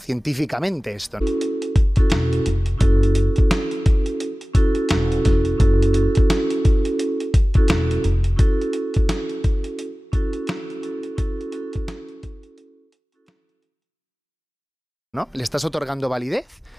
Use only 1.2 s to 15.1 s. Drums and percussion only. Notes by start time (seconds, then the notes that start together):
1.27 closed hi-hat
1.41 closed hi-hat
1.62 closed hi-hat
1.76 kick, closed hi-hat
1.96 kick, closed hi-hat
2.10 snare, closed hi-hat
2.33 closed hi-hat
2.46 closed hi-hat
2.66 closed hi-hat
2.81 kick, closed hi-hat
3.03 closed hi-hat
3.15 closed hi-hat
3.36 kick, closed hi-hat
3.51 snare, closed hi-hat
3.71 closed hi-hat
3.86 kick, closed hi-hat
4.06 closed hi-hat
4.20 closed hi-hat
4.41 closed hi-hat
4.55 kick, closed hi-hat
4.75 closed hi-hat
4.89 snare, closed hi-hat
5.12 closed hi-hat
5.25 kick, snare, closed hi-hat
5.45 closed hi-hat
5.60 kick, closed hi-hat
5.82 closed hi-hat
5.94 closed hi-hat
6.15 kick, closed hi-hat
6.30 snare, closed hi-hat
6.50 closed hi-hat
6.65 kick, closed hi-hat
6.85 closed hi-hat
6.99 closed hi-hat
7.20 closed hi-hat
7.34 kick, closed hi-hat
7.54 kick, closed hi-hat
7.68 snare, closed hi-hat
7.91 closed hi-hat
8.04 closed hi-hat
8.24 closed hi-hat
8.39 kick, closed hi-hat
8.62 closed hi-hat
8.73 closed hi-hat
8.94 kick, closed hi-hat
9.09 snare, closed hi-hat
9.29 closed hi-hat
9.44 kick, closed hi-hat
9.64 closed hi-hat
9.79 closed hi-hat
10.13 kick, closed hi-hat
10.33 closed hi-hat
10.47 snare, closed hi-hat
10.70 closed hi-hat
10.83 closed hi-hat
11.03 closed hi-hat
11.18 kick, closed hi-hat
11.41 closed hi-hat
11.52 closed hi-hat
11.73 kick, closed hi-hat
11.88 snare, closed hi-hat
12.09 closed hi-hat
12.23 kick, closed hi-hat
12.43 closed hi-hat
12.58 closed hi-hat
12.92 closed hi-hat
13.12 closed hi-hat
13.26 snare, closed hi-hat
13.49 closed hi-hat
13.62 closed hi-hat
13.82 closed hi-hat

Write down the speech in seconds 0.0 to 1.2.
científicamente esto?